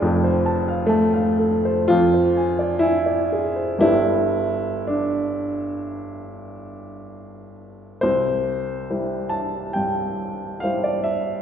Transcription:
\new Staff \with { instrumentName = "Upright piano" } { \time 4/4 \key c \major \tempo 4 = 64 << { r4 a4 f'4 e'4 | e'4 d'2~ d'8 r8 | c''4. a''8 g''4 f''16 d''16 e''8 | } \\ { <f,, f,>16 c''16 a''16 f''16 a''16 f''16 a'16 c''16 f,16 c''16 aes''16 d''16 aes''16 d''16 aes'16 c''16 | <g,, g, g' b' d''>1 | c,4 <g e' c''>4 g,4 <g e' c''>4 | } >> }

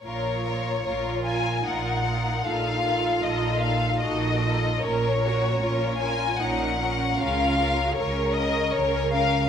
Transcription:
<<
  \new Staff \with { instrumentName = "Violin section" } { \time 3/4 \key bes \minor \tempo 4 = 76 des''4. aes''8 ges''4 | f''4 ees''8 f''8 ees''4 | des''4. aes''8 ges''4 | f''4 des''8 ees''8 des''8 f''8 | }
  \new Staff \with { instrumentName = "Violin section" } { \time 3/4 \key bes \minor <f' bes'>8 <f' bes'>8 <f' bes'>8 <f' bes'>8 <f' bes'>8 <f' bes'>8 | <ees' a'>8 <ees' a'>8 <ees' a'>8 <ees' a'>8 <ees' a'>8 <ees' a'>8 | <des' bes'>8 <des' bes'>8 <des' bes'>8 <des' bes'>8 <des' bes'>8 <des' bes'>8 | <des' bes'>8 <des' bes'>8 <des' bes'>8 <des' bes'>8 <des' bes'>8 <des' bes'>8 | }
  \new Staff \with { instrumentName = "Viola section" } { \time 3/4 \key bes \minor r4 f'4 ees'4 | f'2 ges'8 f'8 | bes'8 ges'8 f'4 ees'8 des'8 | f'4 bes'2 | }
  \new Staff \with { instrumentName = "Cello section" } { \clef bass \time 3/4 \key bes \minor bes,4 bes,4 bes,4 | bes,4 bes,4 bes,4 | bes,4 bes,4 bes,4 | des4 des4 des4 | }
  \new Staff \with { instrumentName = "Double bass section" } { \clef bass \time 3/4 \key bes \minor bes,,4 bes,,4 bes,,4 | bes,,4 bes,,4 bes,,4 | bes,,4 bes,,4 bes,,4 | des,4 des,4 des,4 | }
>>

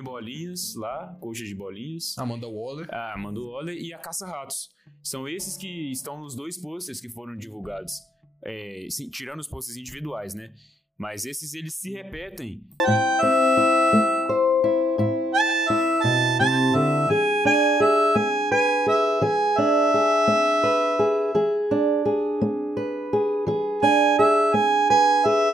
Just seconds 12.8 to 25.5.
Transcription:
<<
  \new Staff \with { instrumentName = "Harmonica" } { \time 12/8 \key e \phrygian \tempo 4. = 56 g''8 e''2 r4 a''8 e''8 a''8 a''8 e''8 | gis''8 gis''8 e''8 gis''8 gis''8 e''8 gis''8 e''2~ e''8~ | e''8 r2. gis''8 e''8 gis''8 gis''8 e''8 | }
  \new Staff \with { instrumentName = "Steel-string acoustic guitar" } { \time 12/8 \key e \phrygian << { <c' e'>8 c'8 e'4 c''8 e'8 e'4 e'2 | gis'8 d'8 gis'4 b'8 gis'8 gis'8 d'8 gis'4 b'8 gis'8 | gis'8 d'8 gis'4 b'8 gis'8 gis'8 d'8 gis'4 b'8 gis'8 | } \\ { a,4 r8 a4 r8 a,4 r8 b,8 c8 d8 | e4 r8 b4 r8 e4 r8 b4 r8 | e4 r8 b4 r8 e4 r8 b4 r8 | } >> }
>>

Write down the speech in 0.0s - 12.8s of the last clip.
Bolinhas lá, coxa de bolinhas, Amanda Waller. a Amanda Waller e a Caça-Ratos. São esses que estão nos dois posters que foram divulgados, é, sim, tirando os posters individuais, né? Mas esses eles se repetem